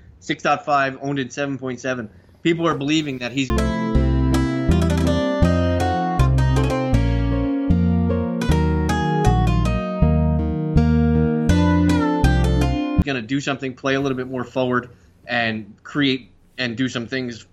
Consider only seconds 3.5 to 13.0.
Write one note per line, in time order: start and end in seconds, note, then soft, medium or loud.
3.50 3.68 C2 medium
3.50 3.92 C3 medium
3.50 3.98 A3 medium
3.56 3.87 F3 soft
3.56 4.33 E4 medium
3.56 3.86 A4 soft
3.56 3.87 C5 soft
3.95 4.43 C2 medium
3.95 4.66 C3 medium
3.95 5.41 C4 medium
4.32 4.91 A#3 soft
4.32 4.91 C4 soft
4.32 4.91 E4 soft
4.32 4.69 E4 medium
4.69 5.17 E2 medium
4.69 5.40 G3 medium
4.69 4.80 F4 medium
4.82 4.89 E4 medium
4.90 4.97 D4 medium
4.97 4.99 E4 medium
4.97 5.06 E4 medium
5.04 5.34 A#3 soft
5.04 5.34 C4 soft
5.04 5.44 D4 medium
5.04 5.35 E4 medium
5.42 5.91 F2 loud
5.42 6.16 F3 medium
5.42 6.94 C4 medium
5.42 5.78 D#4 medium
5.80 6.40 D#4 soft
5.80 6.19 F#4 medium
5.80 6.41 A4 medium
5.80 6.40 F5 soft
6.19 6.67 C2 medium
6.19 6.91 C3 medium
6.19 6.24 F4 medium
6.38 6.57 D#4 medium
6.56 6.63 C4 medium
6.56 6.85 D#4 soft
6.56 6.86 F4 soft
6.56 6.86 A4 medium
6.63 6.69 C#4 medium
6.70 6.94 C4 medium
6.92 7.42 A#1 medium
6.92 7.67 A#3 medium
6.92 8.05 A#3 medium
6.92 7.72 C#4 loud
7.31 7.94 A#4 soft
7.31 7.94 C5 soft
7.31 7.94 C#5 soft
7.70 8.21 F2 medium
7.70 8.47 F3 medium
7.70 8.45 A#3 medium
8.09 8.41 A#4 soft
8.09 8.41 C5 soft
8.09 8.42 C#5 medium
8.41 8.49 B4 medium
8.49 8.99 D#2 medium
8.49 9.27 D#3 medium
8.49 10.83 F#3 medium
8.49 8.89 A#4 medium
8.89 9.26 A#3 soft
8.89 9.28 G#4 medium
9.25 9.75 A#1 medium
9.25 9.64 D#3 medium
9.25 9.45 F#4 medium
9.47 9.65 F4 medium
9.65 10.01 A#3 medium
9.65 10.36 D#4 medium
10.02 10.50 D#2 medium
10.02 10.76 A#3 medium
10.39 10.75 D#3 medium
10.76 11.24 D#2 medium
10.76 11.13 A#3 medium
10.76 11.47 A#3 medium
11.15 11.50 D#3 medium
11.49 11.97 F2 loud
11.49 12.24 F3 medium
11.49 13.02 D4 loud
11.49 11.88 B4 medium
11.88 12.23 C4 medium
11.88 12.24 A4 medium
12.23 12.72 C2 loud
12.23 12.60 F3 soft
12.23 12.41 G4 medium
12.44 12.62 A4 medium
12.61 12.98 C4 medium
12.61 13.02 F4 medium
12.98 13.02 F2 medium